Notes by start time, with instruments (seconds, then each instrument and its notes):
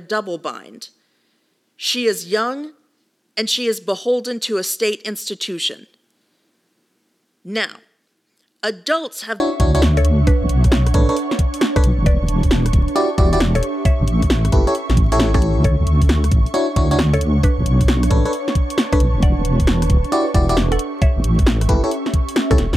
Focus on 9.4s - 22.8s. Already playing: fm electric piano D4 E4 F#4 C#5, ambient pad D4 C#5 E5 F#5 C#6
9.60 wobble bass D2, fm electric piano D4 E4 F#4 C#5, kick, closed hi-hat
9.75 fm electric piano D4 E4 F#4 C#5, closed hi-hat
9.82 snare
9.97 synth pluck A4 C#5, closed hi-hat
10.05 closed hi-hat
10.27 synth pluck D4 B4, kick, closed hi-hat
10.42 wobble bass B1
10.49 wobble bass B1, closed hi-hat
10.64 kick, cross-stick, closed hi-hat
10.72 snare
10.86 ambient pad B4, cross-stick, closed hi-hat
10.94 wobble bass A1, fm electric piano D4 A4 B4 C#5, kick, closed hi-hat
11.09 fm electric piano D4 A4 B4 C#5, ambient pad A5, closed hi-hat
11.16 closed hi-hat
11.31 snare
11.39 kick, closed hi-hat
11.54 closed hi-hat
11.61 snare
11.76 synth pluck D4 B4, fm electric piano D4 A4 B4 C#5, kick, cross-stick, closed hi-hat
11.84 wobble bass B1, closed hi-hat
11.99 wobble bass E1
12.06 synth pluck B4 D5, kick, closed hi-hat
12.20 wobble bass E1, ambient pad G4
12.25 wobble bass E1, ambient pad E5, closed hi-hat
12.43 kick, closed hi-hat
12.51 snare
12.66 cross-stick, closed hi-hat
12.73 wobble bass D1, kick, closed hi-hat
12.88 closed hi-hat
12.96 fm electric piano E4 F#4 G4 D5, closed hi-hat
13.18 wobble bass E1, fm electric piano E4 F#4 G4 D5, kick, closed hi-hat
13.33 fm electric piano E4 F#4 G4 D5, closed hi-hat
13.40 snare
13.55 synth pluck A4 C#5, closed hi-hat
13.63 ambient pad C#4, closed hi-hat
13.85 synth pluck C#5 E5, kick, closed hi-hat
14.00 wobble bass A1
14.08 wobble bass A1, closed hi-hat
14.16 ambient pad A4
14.22 kick, cross-stick, closed hi-hat
14.30 snare
14.45 cross-stick, closed hi-hat
14.52 wobble bass G1, fm electric piano E4 G4 A4 B4, kick, closed hi-hat
14.67 fm electric piano E4 G4 A4 C#5, closed hi-hat
14.75 closed hi-hat
14.90 wobble bass A1, snare
14.97 kick, closed hi-hat
15.12 fm electric piano E4 G4 A4 C#5, closed hi-hat
15.20 snare
15.34 synth pluck C#4 A4, fm electric piano E4 G4 A4 C#5, kick, cross-stick, closed hi-hat
15.42 closed hi-hat
15.57 wobble bass D2
15.64 ambient pad D4, synth pluck A4 C#5, kick, closed hi-hat
15.79 wobble bass D2
15.87 wobble bass D2, closed hi-hat
15.91 ambient pad C#5
16.02 kick, closed hi-hat
16.09 snare
16.15 ambient pad F#5
16.24 cross-stick, closed hi-hat
16.31 wobble bass A1, kick, closed hi-hat
16.46 closed hi-hat
16.54 fm electric piano D4 E4 F#4 C#5, closed hi-hat
16.76 wobble bass D2, fm electric piano D4 E4 F#4 C#5, kick, closed hi-hat
16.91 fm electric piano D4 E4 F#4 C#5, closed hi-hat
16.99 snare
17.14 synth pluck A4 C#5, closed hi-hat
17.21 closed hi-hat
17.43 synth pluck D4 B4, kick, closed hi-hat
17.58 wobble bass B1
17.66 wobble bass B1, closed hi-hat
17.81 ambient pad B4, kick, cross-stick, closed hi-hat
17.87 ambient pad A5, snare
18.03 cross-stick, closed hi-hat
18.11 wobble bass A1, fm electric piano D4 A4 B4 C#5, kick, closed hi-hat
18.25 fm electric piano D4 A4 B4 C#5, closed hi-hat
18.33 closed hi-hat
18.48 snare
18.55 kick, closed hi-hat
18.70 closed hi-hat
18.78 snare
18.93 fm electric piano D4 A4 B4 C#5, synth pluck D4 B4, kick, cross-stick, closed hi-hat
19.00 wobble bass B1, closed hi-hat
19.15 wobble bass E1
19.22 synth pluck D5 F#5, kick, closed hi-hat
19.37 wobble bass E1
19.45 wobble bass E1, closed hi-hat
19.60 kick, closed hi-hat
19.67 snare
19.76 ambient pad G4
19.82 cross-stick, closed hi-hat
19.90 wobble bass D1, kick, closed hi-hat
19.94 ambient pad E5
20.04 closed hi-hat
20.12 fm electric piano E4 F#4 G4 D5, closed hi-hat
20.34 wobble bass E1, fm electric piano E4 F#4 G4 D5, kick, closed hi-hat
20.49 fm electric piano E4 F#4 G4 D5, closed hi-hat
20.57 snare
20.72 synth pluck A4 F#5, closed hi-hat
20.79 ambient pad C#4, closed hi-hat
21.02 synth pluck C#5 E5, kick, closed hi-hat
21.17 wobble bass A1
21.24 wobble bass A1, closed hi-hat
21.39 kick, cross-stick, closed hi-hat
21.44 ambient pad A4, snare
21.61 cross-stick, closed hi-hat
21.69 wobble bass G1, fm electric piano E4 G4 A4 B4, kick, closed hi-hat
21.84 fm electric piano E4 G4 A4 C#5, closed hi-hat
21.91 closed hi-hat
22.06 snare
22.14 kick, closed hi-hat
22.29 closed hi-hat
22.36 snare, closed hi-hat
22.51 wobble bass C#2, synth pluck C#4 A4, fm electric piano E4 G4 A4 C#5, kick, cross-stick, closed hi-hat
22.58 wobble bass E1, snare, closed hi-hat
22.73 wobble bass E2, snare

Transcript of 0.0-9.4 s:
double bind. She is young and she is beholden to a state institution. Now, adults have